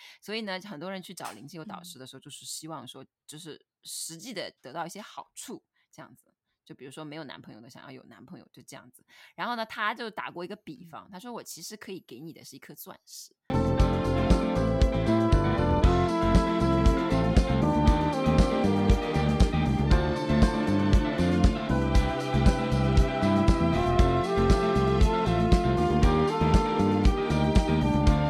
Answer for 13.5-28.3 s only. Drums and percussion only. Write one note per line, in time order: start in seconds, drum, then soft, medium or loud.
13.54 open hi-hat medium
13.54 tambourine soft
13.54 high conga medium
13.54 low conga medium
13.67 closed hi-hat soft
13.80 kick loud
13.80 closed hi-hat medium
13.80 tambourine soft
13.93 closed hi-hat soft
14.04 closed hi-hat medium
14.04 tambourine soft
14.04 muted conga soft
14.18 closed hi-hat soft
14.18 high conga medium
14.30 kick loud
14.30 snare loud
14.30 tambourine medium
14.43 high conga medium
14.55 closed hi-hat medium
14.55 tambourine medium
14.55 low conga medium
14.67 closed hi-hat soft
14.81 kick loud
14.81 closed hi-hat medium
14.81 muted conga soft
14.81 low conga medium
14.94 closed hi-hat soft
15.06 closed hi-hat medium
15.06 tambourine medium
15.06 muted conga soft
15.20 closed hi-hat soft
15.32 kick loud
15.32 high tom medium
15.32 tambourine medium
15.32 muted conga soft
15.45 mid tom medium
15.45 high conga medium
15.58 mid tom medium
15.58 tambourine soft
15.58 high conga medium
15.58 low conga medium
15.71 floor tom medium
15.84 kick loud
15.84 crash loud
15.84 tambourine soft
16.08 closed hi-hat medium
16.08 tambourine medium
16.08 muted conga soft
16.22 closed hi-hat soft
16.22 high conga medium
16.35 kick loud
16.35 snare loud
16.35 tambourine medium
16.47 closed hi-hat soft
16.47 high conga medium
16.60 closed hi-hat medium
16.60 tambourine medium
16.60 muted conga soft
16.60 low conga medium
16.72 closed hi-hat soft
16.85 kick loud
16.85 closed hi-hat medium
16.85 tambourine soft
16.85 muted conga soft
16.85 low conga medium
16.98 closed hi-hat soft
17.10 closed hi-hat medium
17.10 tambourine medium
17.10 muted conga soft
17.24 closed hi-hat soft
17.24 high conga medium
17.37 kick loud
17.37 snare loud
17.37 tambourine medium
17.50 closed hi-hat soft
17.50 high conga medium
17.62 open hi-hat medium
17.62 muted conga soft
17.62 high conga medium
17.74 closed hi-hat soft
17.87 kick loud
17.87 closed hi-hat medium
17.87 tambourine medium
18.01 closed hi-hat soft
18.13 closed hi-hat medium
18.13 tambourine medium
18.13 muted conga soft
18.26 closed hi-hat medium
18.26 high conga medium
18.38 kick loud
18.38 snare loud
18.38 tambourine loud
18.38 muted conga soft
18.51 high conga medium
18.64 closed hi-hat medium
18.64 tambourine medium
18.64 muted conga soft
18.64 low conga medium
18.76 closed hi-hat soft
18.88 kick loud
18.88 closed hi-hat medium
18.88 low conga medium
19.03 closed hi-hat soft
19.14 closed hi-hat medium
19.14 tambourine medium
19.14 muted conga soft
19.28 snare soft
19.28 closed hi-hat medium
19.28 high conga medium
19.40 kick loud
19.40 snare loud
19.40 tambourine medium
19.40 muted conga soft
19.54 high conga medium
19.65 open hi-hat medium
19.65 muted conga soft
19.65 high conga medium
19.78 closed hi-hat soft
19.91 kick loud
19.91 closed hi-hat medium
19.91 tambourine medium
20.16 closed hi-hat medium
20.16 tambourine soft
20.16 muted conga soft
20.29 closed hi-hat soft
20.29 high conga medium
20.42 kick loud
20.42 snare loud
20.42 tambourine medium
20.55 closed hi-hat soft
20.55 high conga medium
20.67 closed hi-hat medium
20.67 tambourine medium
20.67 muted conga soft
20.67 low conga medium
20.79 closed hi-hat soft
20.92 kick loud
20.92 closed hi-hat medium
20.92 muted conga soft
20.92 low conga medium
21.18 closed hi-hat medium
21.18 tambourine medium
21.18 muted conga soft
21.32 snare soft
21.32 closed hi-hat soft
21.32 high conga medium
21.44 kick loud
21.44 snare loud
21.44 tambourine medium
21.58 high conga medium
21.69 open hi-hat medium
21.69 high conga medium
21.82 closed hi-hat soft
21.95 kick loud
21.95 closed hi-hat medium
21.95 tambourine medium
21.95 muted conga soft
22.09 closed hi-hat soft
22.20 closed hi-hat medium
22.20 tambourine medium
22.34 closed hi-hat medium
22.34 high conga medium
22.46 kick loud
22.46 snare loud
22.46 tambourine loud
22.58 closed hi-hat soft
22.58 high conga medium
22.71 closed hi-hat medium
22.71 tambourine medium
22.71 low conga medium
22.84 closed hi-hat soft
22.96 kick loud
22.96 closed hi-hat medium
22.96 tambourine soft
22.96 low conga medium
23.22 closed hi-hat medium
23.22 tambourine medium
23.22 muted conga soft
23.34 snare soft
23.34 closed hi-hat soft
23.34 high conga medium
23.47 kick loud
23.47 snare loud
23.47 tambourine medium
23.47 muted conga soft
23.60 high conga medium
23.73 open hi-hat medium
23.73 muted conga soft
23.73 high conga medium
23.73 low conga medium
23.86 closed hi-hat soft
23.99 kick loud
23.99 closed hi-hat medium
23.99 tambourine medium
24.24 closed hi-hat medium
24.24 tambourine medium
24.37 closed hi-hat medium
24.37 high conga loud
24.50 kick loud
24.50 snare loud
24.50 tambourine loud
24.62 closed hi-hat soft
24.62 high conga medium
24.75 closed hi-hat medium
24.75 tambourine medium
24.75 low conga medium
24.87 closed hi-hat soft
25.00 kick loud
25.00 closed hi-hat medium
25.00 tambourine soft
25.00 muted conga soft
25.00 low conga medium
25.26 closed hi-hat medium
25.26 tambourine medium
25.26 muted conga soft
25.39 closed hi-hat soft
25.39 high conga medium
25.52 kick loud
25.52 snare loud
25.52 tambourine medium
25.65 high conga medium
25.77 open hi-hat medium
25.77 tambourine soft
25.77 high conga medium
25.90 closed hi-hat soft
26.03 kick loud
26.03 closed hi-hat medium
26.03 tambourine medium
26.28 closed hi-hat medium
26.28 tambourine medium
26.41 closed hi-hat soft
26.41 high conga medium
26.54 kick loud
26.54 snare loud
26.54 tambourine medium
26.66 high conga medium
26.79 closed hi-hat medium
26.79 tambourine medium
26.79 low conga medium
26.92 closed hi-hat soft
27.04 kick loud
27.04 closed hi-hat medium
27.04 tambourine soft
27.04 low conga medium
27.30 closed hi-hat medium
27.30 tambourine medium
27.43 closed hi-hat soft
27.43 high conga medium
27.55 kick loud
27.55 snare loud
27.55 tambourine medium
27.55 muted conga soft
27.69 closed hi-hat soft
27.69 high conga medium
27.81 open hi-hat medium
27.81 muted conga soft
27.81 high conga medium
27.94 closed hi-hat soft
28.07 kick loud
28.07 closed hi-hat medium
28.07 tambourine medium